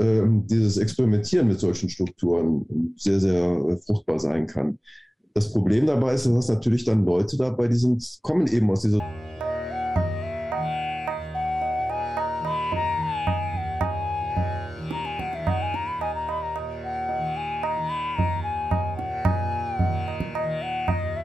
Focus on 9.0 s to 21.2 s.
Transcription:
Already playing: tanpura D#2 A#2 D#3
9.36 tanpura A#2
9.41 bansuri D#5, tabla na
9.71 bansuri F#5
9.96 tanpura D#3, bansuri D#5, tabla na, tabla ge
10.23 bansuri E5
10.52 bansuri F#5, tabla na
10.57 tanpura D#3
11.08 tabla na
11.17 tanpura D#2
11.34 bansuri F#5
11.62 tabla tin
11.78 tanpura A#2
11.90 bansuri G#5, tabla na
12.17 bansuri A#5, tabla na
12.40 tanpura D#3
12.45 bansuri B5, tabla na
12.72 bansuri A#5, tabla tin, tabla ge
12.97 tanpura D#3
13.03 bansuri G#5
13.27 tabla na, tabla ge
13.54 bansuri F#5, tabla ge
13.60 tanpura D#2
13.81 bansuri G#5, tabla na, tabla ge
14.21 tanpura A#2
14.37 tabla tin, tabla ge
14.77 tanpura D#3
14.91 bansuri A#5, tabla te
15.05 bansuri G#5, tabla te
15.19 bansuri F#5, tabla ke
15.33 bansuri E5, tabla te
15.37 tanpura D#3
15.47 bansuri F#5, tabla na, tabla ge
15.62 bansuri G#5
15.74 bansuri A#5, tabla te
15.87 bansuri B5
15.98 tanpura D#2, bansuri G#5, tabla na
16.15 bansuri A#5
16.29 bansuri B5, tabla na
16.43 bansuri A#5
16.56 tanpura A#2, tabla na
16.84 bansuri F#5
17.09 tabla tin
17.17 tanpura D#3
17.37 bansuri G#5
17.63 bansuri A#5, tabla na
17.76 tanpura D#3
17.89 bansuri B5
18.16 bansuri A#5, tabla tin, tabla ge
18.35 tanpura D#2
18.43 bansuri G#5
18.71 tabla na, tabla ge
18.96 tanpura A#2, bansuri F#5, tabla te
19.25 tanpura A#2, bansuri G#5, tabla na, tabla ge
19.69 bansuri G5
19.79 bansuri F#5, tabla tin, tabla ge
19.84 tanpura D#3
20.08 tabla na
20.20 tabla ke
20.35 bansuri D#5, tabla na
20.44 tanpura D#3
20.62 bansuri F#5
20.88 bansuri D#5, tabla na, tabla ge
21.02 tanpura D#2
21.17 bansuri E5

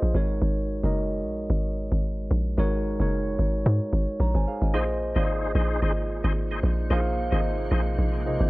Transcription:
Already playing: tine electric piano A#3 F4 G#4 C5 C#5 D#5 F5
0.03 log drum bass A#1
0.14 log drum bass G#1, tine electric piano G#3 D#4 F#4 A#4 C#5
0.42 log drum bass G#1
0.83 log drum bass F#1, tine electric piano G#3 D#4 F#4 A#4 D#5
1.23 log drum bass A#1
1.50 log drum bass G#1
1.92 log drum bass G#1
2.31 log drum bass A#1
2.58 log drum bass G#1, tine electric piano G#3 D#4 F#4 A#4 C#5
3.00 log drum bass F#1, tine electric piano G#3 D#4 F#4 A#4 C#5
3.39 log drum bass G#1
3.66 log drum bass G#2
3.93 log drum bass G#1
4.20 log drum bass A#1, tine electric piano C#5 A#5
4.35 log drum bass G#1, tine electric piano C5 G#5
4.48 tine electric piano G#4 F5
4.62 log drum bass G#1, tine electric piano F#4 D#5
4.74 log drum bass A#1, ambient pad C3 G#3 A#3 D#4, tine electric piano A#3 F4 G#4 C5 D#5, tonewheel organ D#4 G#4 C5
5.16 log drum bass G#1, tine electric piano A#3 F4 G#4 C5 D5, tonewheel organ D#4 G#4 C5
5.24 tine electric piano D#5
5.55 log drum bass A#1, tonewheel organ D#4 G#4 C5
5.82 log drum bass G#1, tonewheel organ D#4 G#4 C5
6.24 log drum bass G#1, tonewheel organ D#4 G#4 C5
6.51 tonewheel organ D#4 G#4 C5
6.63 log drum bass A#1
6.90 log drum bass A#1, tine electric piano A#3 F4 G#4 C5 F5, tonewheel organ D#4 G#4 C5
7.32 log drum bass G#1, tine electric piano A#3 F4 G#4 C5 D#5, tonewheel organ D#4 G#4 C5
7.71 log drum bass A#1, tonewheel organ D#4 G#4 C5
7.98 log drum bass A#1
8.25 tine electric piano A#3 F4 G#4 C5 D#5
8.40 log drum bass G#1

